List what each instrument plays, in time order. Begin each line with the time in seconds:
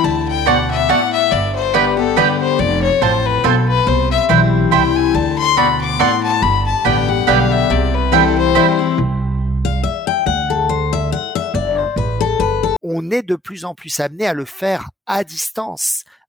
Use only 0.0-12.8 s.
0.04 upright bass D2, steel-string acoustic guitar D3, fiddle A5
0.28 fiddle G5
0.46 steel-string acoustic guitar B2, mandolin C4 F#4 D5 A5, fiddle F#5
0.70 fiddle E5
0.89 steel-string acoustic guitar A2, mandolin C4 F#4 D5 A5, fiddle F#5
1.13 fiddle E5
1.31 upright bass G1, steel-string acoustic guitar G2, fiddle D5
1.55 fiddle C5
1.74 steel-string acoustic guitar D3 G3 B3 G4, mandolin B3 G4 D5 G5, fiddle B4
1.97 steel-string acoustic guitar B3 G4, fiddle A4
2.16 steel-string acoustic guitar D3 G3 B3 G4, mandolin B3 G4 D5 G5, fiddle B4
2.41 fiddle C5
2.59 upright bass F1, steel-string acoustic guitar F2, fiddle D5
2.83 fiddle C#5
3.01 upright bass A1, steel-string acoustic guitar A2, mandolin C4 F4 C5 A5, fiddle C5
3.26 fiddle B4
3.44 upright bass B1, steel-string acoustic guitar B2, mandolin C4 F4 C5 A5, fiddle A4
3.68 fiddle B4
3.87 upright bass C2, steel-string acoustic guitar C3, fiddle C5
4.11 fiddle E5
4.29 upright bass B1, steel-string acoustic guitar E3 G3 C4 E4, mandolin C4 E4 C5 G5
4.71 upright bass C2, steel-string acoustic guitar E3 G3 C4 E4, mandolin C4 E4 C5 G5, fiddle G5
4.96 fiddle G#5
5.14 upright bass D2, steel-string acoustic guitar D3, fiddle A5
5.38 fiddle C6
5.57 steel-string acoustic guitar B2, mandolin C4 F#4 D5 A5, fiddle B5
5.81 fiddle D6
5.99 steel-string acoustic guitar A2, mandolin C4 F#4 D5 A5, fiddle C6
6.23 fiddle A5
6.42 upright bass G1, steel-string acoustic guitar G2, fiddle B5
6.66 fiddle A5
6.84 upright bass A1, steel-string acoustic guitar D3 G3 B3 G4, mandolin B3 G4 D5 G5, fiddle G5
7.08 steel-string acoustic guitar B3 G4, fiddle F#5
7.27 upright bass B1, steel-string acoustic guitar D3 G3 B3 G4, mandolin B3 G4 D5 G5, fiddle F5
7.52 fiddle E5
7.70 upright bass C2, steel-string acoustic guitar C3, fiddle D5
7.94 fiddle B4
8.12 steel-string acoustic guitar E3 G3 C4 E4, mandolin C4 E4 C5 G5, fiddle A4
8.37 fiddle C5
8.55 steel-string acoustic guitar E3 G3 C4 E4, mandolin C4 E4 C5 G5
8.79 steel-string acoustic guitar C4 E4
8.98 upright bass C2
9.65 steel-string acoustic guitar F5
9.83 steel-string acoustic guitar E5
10.07 steel-string acoustic guitar G5
10.26 upright bass D2, steel-string acoustic guitar F#5
10.50 steel-string acoustic guitar A4
10.69 steel-string acoustic guitar C5
10.93 steel-string acoustic guitar E5
11.12 steel-string acoustic guitar F#5
11.35 steel-string acoustic guitar E5
11.54 upright bass G1, steel-string acoustic guitar D5
11.78 steel-string acoustic guitar C5
11.96 upright bass A1, steel-string acoustic guitar B4
12.20 steel-string acoustic guitar A4
12.39 upright bass G1, steel-string acoustic guitar B4
12.63 steel-string acoustic guitar A4